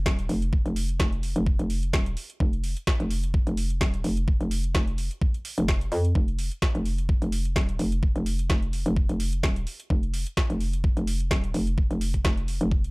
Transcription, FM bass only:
0.06 D#1
0.29 F1
0.66 F1
1.00 F1
1.36 F1
1.59 F1
1.93 D#1
2.40 F1
3.00 F1
3.47 F1
3.81 D#1
4.04 F1
4.41 F1
4.75 F1
5.58 F1
5.92 F2
6.15 F1
6.75 F1
7.22 F1
7.56 D#1
7.79 F1
8.16 F1
8.50 F1
8.86 F1
9.09 F1
9.43 D#1
9.90 F1
10.50 F1
10.97 F1
11.31 D#1
11.54 F1
11.91 F1
12.25 F1
12.61 F1

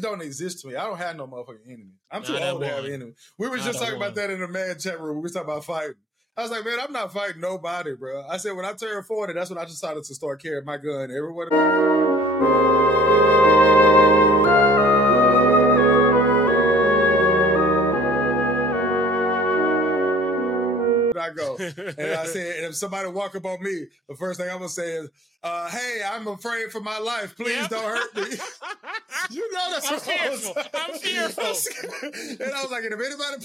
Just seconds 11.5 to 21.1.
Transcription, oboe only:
Already playing: A#4
12.41 C5
14.46 F5
14.78 D#5
15.77 C#5
16.13 B4
16.48 C#5
17.56 D#5
17.93 G#4
18.73 F#4

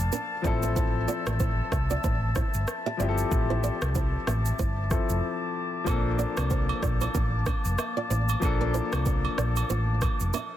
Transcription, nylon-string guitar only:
0.12 D4 A#4
0.44 F4 D5
0.63 E4 C5
0.76 E4 C5
1.08 F4 D5
1.27 G4 E5
1.40 E4 C5
1.72 G4 E5
1.91 F4 D5
2.04 E4 C5
2.36 E4 C5
2.86 G4 E5
3.00 F4 D5
3.50 E4 C5
3.64 F4 D5
3.95 E4 C5
4.27 G4 E5
4.59 E4 C5
5.87 F4 C5
6.19 F4 D5
6.37 A4 F5
6.51 F4 C5
6.83 F4 D5
7.01 E4 C5
7.14 D4 A#4
7.46 D4 A#4
7.97 F4 D5
8.10 E4 C5
8.61 D4 A#4
8.74 E4 C5
9.06 D4 A#4
9.38 F4 D5
9.70 F4 C5
10.34 D4 A#4

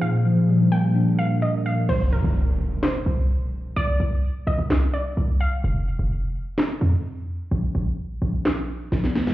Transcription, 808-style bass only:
1.89 C2
2.12 D#3
2.24 C2
2.83 D#2
3.06 C2
3.77 C2
4.00 C2
4.47 C2
4.59 C2
5.17 C2
5.64 F1
5.99 F1
6.81 F2
7.51 A#1
7.75 A#1
8.22 A#1
8.92 A#1
9.27 A#2

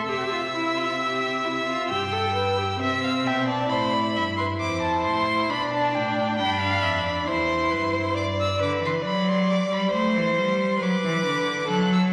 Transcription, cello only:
0.07 C3
1.90 G2
2.81 C3
3.26 B2
3.72 A2
4.17 G2
4.61 F2
5.06 A2
5.50 B2
5.96 A2
6.39 G2
6.82 F2
7.27 E2
7.72 G2
8.16 G2
8.61 D3
8.82 E3
9.04 F#3
9.71 G3
9.93 A3
10.16 E3
10.37 G3
10.81 F#3
11.03 E3
11.25 D3
11.70 F#3

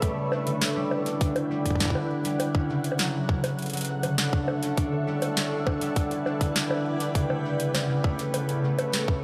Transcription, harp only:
Already playing: A3 C#4
0.02 G3
0.32 D4
0.47 D3
0.76 G3
1.06 D4
1.21 D3
1.51 G3
1.80 D4
1.95 D3
2.25 G3
2.55 C#4
2.69 C#3
2.99 F#3
3.29 C#4
3.44 C#3
3.73 F#3
4.03 D3
4.18 D4
4.48 A3
4.62 C#4
4.77 D4
4.92 D3
5.07 G3
5.52 D4
5.67 D3
5.81 G3
6.26 D4
6.41 D3
6.56 G3
7.00 D4
7.15 C#3
7.30 A3
7.74 C#4
7.89 C#3
8.04 A3
8.49 C#4
8.64 C#3
8.78 A3

